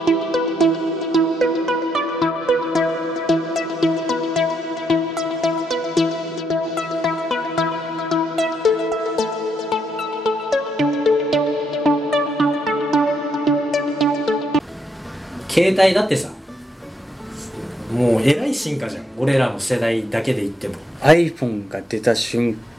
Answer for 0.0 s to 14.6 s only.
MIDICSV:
0, 0, Header, 1, 2, 480
1, 0, Start_track
1, 0, Tempo, 535714
1, 68, Time_signature, 4, 2, 24, 8
1, 13078, End_track
2, 0, Start_track
2, 0, Title_t, "Synth arpeggio sound"
2, 0, Program_c, 0, 84
2, 67, Note_on_c, 0, 64, 76
2, 247, Note_off_c, 0, 64, 0
2, 307, Note_on_c, 0, 71, 67
2, 487, Note_off_c, 0, 71, 0
2, 546, Note_on_c, 0, 64, 99
2, 775, Note_off_c, 0, 64, 0
2, 1028, Note_on_c, 0, 64, 82
2, 1207, Note_off_c, 0, 64, 0
2, 1266, Note_on_c, 0, 71, 71
2, 1375, Note_off_c, 0, 71, 0
2, 1507, Note_on_c, 0, 71, 77
2, 1736, Note_off_c, 0, 71, 0
2, 1747, Note_on_c, 0, 74, 80
2, 1927, Note_off_c, 0, 74, 0
2, 1986, Note_on_c, 0, 64, 77
2, 2166, Note_off_c, 0, 64, 0
2, 2227, Note_on_c, 0, 71, 74
2, 2407, Note_off_c, 0, 71, 0
2, 2466, Note_on_c, 0, 64, 100
2, 2695, Note_off_c, 0, 64, 0
2, 2948, Note_on_c, 0, 64, 86
2, 3127, Note_off_c, 0, 64, 0
2, 3189, Note_on_c, 0, 76, 94
2, 3368, Note_off_c, 0, 76, 0
2, 3429, Note_on_c, 0, 64, 72
2, 3608, Note_off_c, 0, 64, 0
2, 3667, Note_on_c, 0, 71, 79
2, 3847, Note_off_c, 0, 71, 0
2, 3907, Note_on_c, 0, 64, 100
2, 4135, Note_off_c, 0, 64, 0
2, 4388, Note_on_c, 0, 64, 76
2, 4567, Note_off_c, 0, 64, 0
2, 4629, Note_on_c, 0, 76, 103
2, 4808, Note_off_c, 0, 76, 0
2, 4867, Note_on_c, 0, 64, 84
2, 5047, Note_off_c, 0, 64, 0
2, 5111, Note_on_c, 0, 71, 70
2, 5289, Note_off_c, 0, 71, 0
2, 5347, Note_on_c, 0, 64, 94
2, 5576, Note_off_c, 0, 64, 0
2, 5827, Note_on_c, 0, 64, 77
2, 6007, Note_off_c, 0, 64, 0
2, 6067, Note_on_c, 0, 76, 92
2, 6247, Note_off_c, 0, 76, 0
2, 6309, Note_on_c, 0, 64, 78
2, 6488, Note_off_c, 0, 64, 0
2, 6548, Note_on_c, 0, 71, 78
2, 6727, Note_off_c, 0, 71, 0
2, 6789, Note_on_c, 0, 64, 104
2, 7016, Note_off_c, 0, 64, 0
2, 7268, Note_on_c, 0, 64, 76
2, 7447, Note_off_c, 0, 64, 0
2, 7509, Note_on_c, 0, 76, 97
2, 7688, Note_off_c, 0, 76, 0
2, 7749, Note_on_c, 0, 69, 78
2, 7928, Note_off_c, 0, 69, 0
2, 7988, Note_on_c, 0, 76, 74
2, 8167, Note_off_c, 0, 76, 0
2, 8227, Note_on_c, 0, 69, 103
2, 8456, Note_off_c, 0, 69, 0
2, 8707, Note_on_c, 0, 69, 85
2, 8887, Note_off_c, 0, 69, 0
2, 8948, Note_on_c, 0, 88, 96
2, 9127, Note_off_c, 0, 88, 0
2, 9189, Note_on_c, 0, 69, 71
2, 9416, Note_off_c, 0, 69, 0
2, 9427, Note_on_c, 0, 73, 76
2, 9655, Note_off_c, 0, 73, 0
2, 9667, Note_on_c, 0, 62, 77
2, 9847, Note_off_c, 0, 62, 0
2, 9906, Note_on_c, 0, 69, 72
2, 10086, Note_off_c, 0, 69, 0
2, 10147, Note_on_c, 0, 62, 97
2, 10376, Note_off_c, 0, 62, 0
2, 10625, Note_on_c, 0, 62, 81
2, 10806, Note_off_c, 0, 62, 0
2, 10867, Note_on_c, 0, 74, 98
2, 11047, Note_off_c, 0, 74, 0
2, 11109, Note_on_c, 0, 62, 76
2, 11288, Note_off_c, 0, 62, 0
2, 11349, Note_on_c, 0, 69, 79
2, 11528, Note_off_c, 0, 69, 0
2, 11587, Note_on_c, 0, 62, 95
2, 11816, Note_off_c, 0, 62, 0
2, 12070, Note_on_c, 0, 62, 74
2, 12249, Note_off_c, 0, 62, 0
2, 12308, Note_on_c, 0, 74, 101
2, 12487, Note_off_c, 0, 74, 0
2, 12550, Note_on_c, 0, 62, 91
2, 12728, Note_off_c, 0, 62, 0
2, 12791, Note_on_c, 0, 69, 74
2, 12969, Note_off_c, 0, 69, 0
2, 13031, Note_on_c, 0, 62, 102
2, 13078, Note_off_c, 0, 62, 0
2, 13078, End_track
0, 0, End_of_file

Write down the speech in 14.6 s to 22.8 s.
携帯だってさもうえ進化じゃん。俺らの世代だけで言っても。iPhone が出た瞬